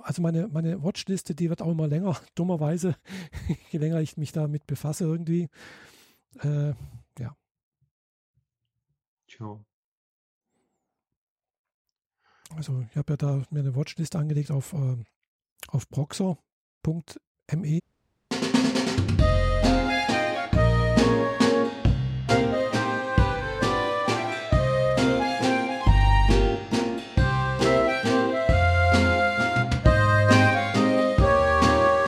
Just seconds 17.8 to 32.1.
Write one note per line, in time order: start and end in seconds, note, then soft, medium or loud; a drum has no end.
18.31 snare soft
18.42 snare medium
18.54 snare medium
18.64 snare medium
18.75 snare medium
18.86 snare medium
18.97 mid tom medium
19.08 mid tom medium
19.18 19.77 F1 medium
19.18 19.61 C5 medium
19.18 19.66 D#5 medium
19.18 kick medium
19.18 ride soft
19.62 19.87 C4 medium
19.62 19.87 D#4 medium
19.62 19.88 F4 medium
19.62 19.88 G#4 medium
19.62 19.87 C5 medium
19.62 19.89 F5 medium
19.62 snare medium
19.62 ride soft
19.88 20.08 F5 medium
19.88 20.09 G#5 loud
20.08 20.32 C4 medium
20.08 20.33 D#4 soft
20.08 20.33 F4 soft
20.08 20.33 G#4 soft
20.08 20.32 D#5 medium
20.08 20.35 G5 medium
20.08 snare medium
20.08 ride soft
20.35 20.44 C#5 medium
20.35 20.45 F5 medium
20.53 21.10 A#1 medium
20.53 20.95 A#4 medium
20.53 21.00 D#5 loud
20.53 kick medium
20.53 ride soft
20.96 21.20 A#3 medium
20.96 21.21 C#4 medium
20.96 21.21 F4 medium
20.96 21.22 G#4 medium
20.96 21.61 A#4 medium
20.96 snare medium
20.96 ride soft
21.00 21.62 C#5 medium
21.40 21.64 A#3 medium
21.40 21.65 C#4 medium
21.40 21.65 F4 medium
21.40 21.66 G#4 medium
21.40 snare medium
21.40 ride soft
21.64 ride soft
21.85 22.42 C2 medium
21.85 kick medium
21.85 ride soft
22.29 22.52 A#3 medium
22.29 22.52 C4 medium
22.29 22.53 D#4 medium
22.29 22.53 G4 medium
22.29 22.39 C5 medium
22.29 22.40 F5 medium
22.29 snare soft
22.29 ride soft
22.52 22.72 C5 medium
22.52 22.73 D#5 medium
22.73 22.96 A#3 medium
22.73 22.97 C4 soft
22.73 22.97 D#4 medium
22.73 23.15 G4 medium
22.73 22.98 G4 medium
22.73 23.19 C5 medium
22.73 snare soft
22.73 ride soft
23.17 23.76 G1 medium
23.17 23.40 G4 medium
23.17 23.40 B4 medium
23.17 kick medium
23.17 ride soft
23.40 23.62 A4 medium
23.40 23.62 C5 medium
23.61 23.86 B3 medium
23.61 23.86 D4 medium
23.61 23.86 F4 soft
23.61 23.87 G4 medium
23.61 24.04 B4 medium
23.61 24.08 D5 medium
23.61 snare medium
23.61 ride soft
24.06 24.31 B3 medium
24.06 24.32 D4 medium
24.06 24.32 F4 medium
24.06 24.32 G4 medium
24.06 24.16 D5 medium
24.06 24.13 G5 medium
24.06 snare soft
24.06 ride soft
24.14 24.25 E5 medium
24.14 24.23 G5 medium
24.24 24.41 E5 medium
24.24 24.40 G5 medium
24.32 ride soft
24.51 25.11 C2 medium
24.51 24.95 C5 medium
24.51 24.97 D#5 medium
24.51 kick medium
24.51 ride soft
24.97 25.21 A#3 medium
24.97 25.21 C4 medium
24.97 25.21 F4 soft
24.97 25.22 G4 medium
24.97 25.21 C5 medium
24.97 25.19 F5 medium
24.97 snare medium
24.97 ride soft
25.20 25.42 G#5 medium
25.24 25.42 F5 medium
25.39 25.64 A#3 medium
25.39 25.65 C4 soft
25.39 25.65 F4 soft
25.39 25.65 G4 medium
25.39 snare medium
25.39 ride soft
25.44 25.65 C5 medium
25.44 25.67 G5 loud
25.68 25.80 F5 medium
25.68 25.82 G#5 medium
25.81 25.87 G#5 soft
25.81 25.87 C6 medium
25.86 26.43 G1 medium
25.86 26.28 G5 medium
25.86 26.28 A#5 loud
25.86 kick medium
25.86 ride soft
26.28 26.52 A#3 medium
26.28 26.53 C#4 medium
26.28 26.53 F4 medium
26.28 26.54 G4 medium
26.28 snare medium
26.28 ride soft
26.71 26.96 A#3 medium
26.71 26.96 C#4 medium
26.71 26.97 F4 medium
26.71 26.97 G4 medium
26.71 snare soft
26.71 ride soft
26.97 ride soft
27.17 27.74 C2 medium
27.17 27.59 G4 medium
27.17 27.63 C5 medium
27.17 kick medium
27.17 ride soft
27.59 27.84 A#3 medium
27.59 27.84 C4 medium
27.59 27.84 E4 medium
27.59 27.85 G4 medium
27.59 27.84 C5 medium
27.59 snare medium
27.59 ride soft
27.64 27.86 E5 loud
27.87 28.05 E5 medium
27.87 28.07 G5 loud
28.03 28.28 A#3 medium
28.03 28.28 C4 soft
28.03 28.29 E4 soft
28.03 28.29 G4 medium
28.03 28.28 G4 medium
28.03 snare soft
28.03 ride soft
28.09 28.31 C5 medium
28.29 28.48 C5 medium
28.29 28.52 E5 medium
28.49 29.08 F2 medium
28.49 29.62 C5 medium
28.49 29.62 F5 loud
28.49 kick medium
28.49 ride soft
28.92 29.18 G#3 medium
28.92 29.18 C4 medium
28.92 29.18 D#4 medium
28.92 29.18 F4 medium
28.92 snare medium
28.92 ride soft
29.37 29.63 G#3 medium
29.37 29.64 C4 medium
29.37 29.64 D#4 soft
29.37 29.64 F4 medium
29.37 snare soft
29.56 mid tom soft
29.71 floor tom medium
29.85 30.43 G#2 loud
29.85 30.50 C5 medium
29.85 30.27 C5 medium
29.85 30.32 D#5 loud
29.85 kick medium
29.85 ride soft
30.28 30.53 G#3 medium
30.28 30.54 C4 medium
30.28 30.54 D#4 medium
30.28 30.54 G4 medium
30.28 30.53 D#5 medium
30.28 30.55 G5 loud
30.28 snare medium
30.28 ride soft
30.54 30.74 C#5 medium
30.54 30.76 F5 loud
30.74 30.98 G#3 soft
30.74 30.98 C4 medium
30.74 30.99 D#4 medium
30.74 30.99 G4 medium
30.74 31.16 C5 medium
30.74 31.21 D#5 loud
30.74 snare medium
30.74 ride soft
30.97 ride soft
31.18 31.75 D#2 medium
31.18 32.07 G4 medium
31.18 32.07 A#4 medium
31.18 32.07 C#5 medium
31.18 kick medium
31.18 ride soft
31.61 31.85 G3 medium
31.61 31.86 C#4 medium
31.61 31.86 D#4 medium
31.61 31.86 F4 medium
31.61 snare medium
31.61 ride medium